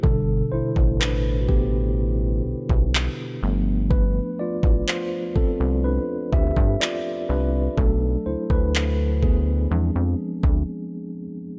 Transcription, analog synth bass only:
\new Staff \with { instrumentName = "Analog synth bass" } { \clef bass \time 4/4 \key e \phrygian \tempo 4 = 62 g,,8 a,,16 a,,4.~ a,,16 b,,16 b,,8 r16 g,,8~ | g,,8 r16 a,,16 r8 c,16 c,8 r16 d,16 g,16 r8 c,8 | b,,8 d,16 d,4~ d,16 e,16 f,16 r16 d,16 r4 | }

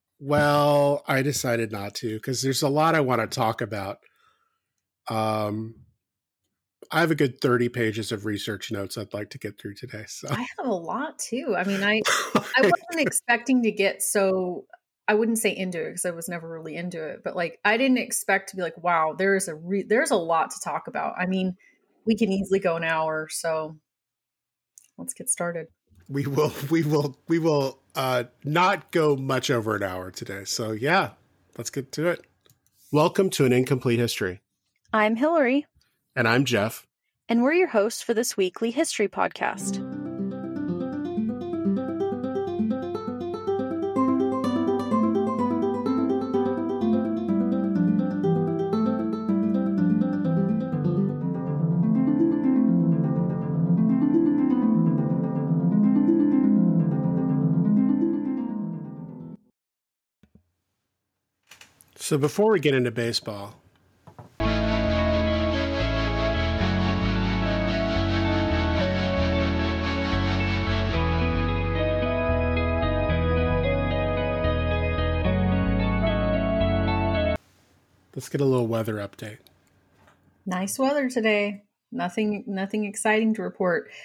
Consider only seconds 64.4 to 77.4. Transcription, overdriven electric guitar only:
\new Staff \with { instrumentName = "Overdriven electric guitar" } { \time 4/4 \key e \major \tempo 4 = 111 <a cis' e' gis'>2 <a cis' e' gis'>8 <cis' e' gis'>4. | <fis, cis e a cis' fis'>2 <e a cis' fis'>8 <e a cis' fis'>4. | <fis, cis e a cis' fis'>2 <e a cis' fis'>8 <e a cis' fis'>4. | r1 |
r1 | r1 | }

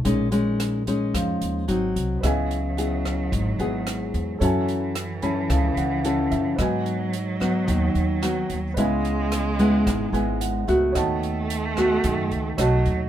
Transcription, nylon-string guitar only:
\new Staff \with { instrumentName = "Nylon-string guitar" } { \time 4/4 \key bes \dorian \tempo 4 = 110 << { <aes des' ees'>8 <aes des' ees'>4 <aes des' ees'>4. <ges c' ees'>4 | \key cis \minor <b e' gis'>8 r8 <b e' gis'>4. <b e' gis'>4. | <cis' e' a'>4 r8 <cis' e' a'>4. <cis' e' a'>4 | <fis b dis'>4 r8 <fis b dis'>4. <fis b dis'>8 r8 |
<gis b e'>4 r8 <gis b e'>4 <gis b e'>4 <a b fis'>8~ | <a b fis'>4. <a b fis'>4. <a dis' fis'>4 | } \\ { bes,2 f4 r4 | cis2 gis,2 | fis2 cis2 | gis,2 dis2 |
cis2 gis,2 | dis2 dis4 r4 | } >> }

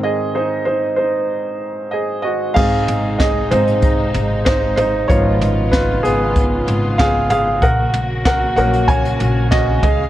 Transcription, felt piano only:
<<
  \new Staff \with { instrumentName = "Felt piano" } { \time 4/4 \key aes \mixolydian \tempo 4 = 95 <aes' ees''>8 <ees' c''>8 <ees' c''>8 <ees' c''>4. <aes' ees''>8 <ges' ees''>8 | <aes' f''>4 <aes' ees''>8 c''4. <ees' c''>8 <ees' c''>8 | <f' des''>4 <f' ces''>8 <ces' aes'>4. <aes' f''>8 <aes' f''>8 | <bes' ges''>4 <bes' ges''>8 <bes' ges''>8 <des'' aes''>4 <ges' ees''>8 <aes' ees''>8 | }
  \new Staff \with { instrumentName = "Felt piano" } { \time 4/4 \key aes \mixolydian <aes, ees c'>8 r2. r8 | <aes c' ees'>8 r4 <aes c' ees'>8 r2 | <f ces' ees'>1 | r4. <ges bes des'>8 r2 | }
>>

